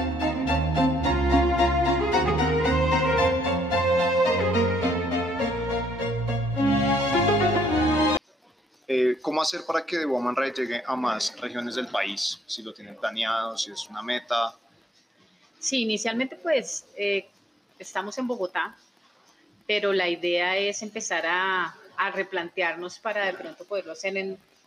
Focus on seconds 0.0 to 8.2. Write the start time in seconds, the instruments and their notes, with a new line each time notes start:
Already playing: double bass section D#2
0.20 viola section C4, cello section D#4, violin section F5 A5
0.36 cello section C4
0.47 double bass section D#2, viola section C4, cello section C#4, violin section F5 A5
0.76 viola section C4, cello section C4, violin section F5 A5
1.03 double bass section C#2, viola section C#4, cello section F4, violin section F5 A#5
1.31 viola section C#4, violin section F5 A#5
1.59 double bass section C#2, viola section C#4, violin section F5 A#5
1.85 viola section C#4, violin section F5 A#5
2.00 cello section G#4
2.12 double bass section D#2, viola section C4, cello section F#4, violin section F#5 A#5
2.27 cello section G#4
2.38 viola section C4, cello section A#4, violin section F#5 A#5
2.64 double bass section D#2, viola section C4, cello section C5, violin section F#5 A#5
2.91 viola section C4, violin section F#5 A#5
3.06 cello section A#4
3.18 double bass section F2, viola section C4, cello section C5, violin section F5 A5
3.44 viola section C4, cello section C#5, violin section F5 A5
3.71 double bass section F2, viola section C4, cello section C5, violin section F5 A5
3.98 viola section C4, violin section F5 A5
4.25 double bass section F#2, viola section A#3, violin section D#5 A#5
4.41 cello section G#4
4.54 viola section A#3, cello section A#4, violin section D#5 A#5
4.82 double bass section F2, viola section C4, cello section A4, violin section D#5 F5
5.11 viola section C4, cello section A4, violin section D#5 F5
5.40 double bass section A#1, viola section A#3, cello section A#4, violin section C#5 F5
5.70 viola section A#3, violin section C#5 F5
5.99 double bass section A#1, viola section A#3, violin section C#5 F5
6.28 viola section A#3, violin section C#5 F5
6.56 double bass section C#2, cello section C#2, viola section C#4, violin section C#5 F5
6.70 violin section F5
6.86 violin section G#5
7.00 violin section C#6
7.13 double bass section G#1, cello section G#2, viola section F4, violin section G#5
7.27 viola section G#4, violin section F5
7.40 viola section F#4, violin section C#5
7.55 viola section F4, violin section F5
7.68 cello section D#2, double bass section D#2, viola section D#4, violin section C5 F#5 G#5
7.83 violin section G#5
7.97 violin section C6
8.10 violin section D#6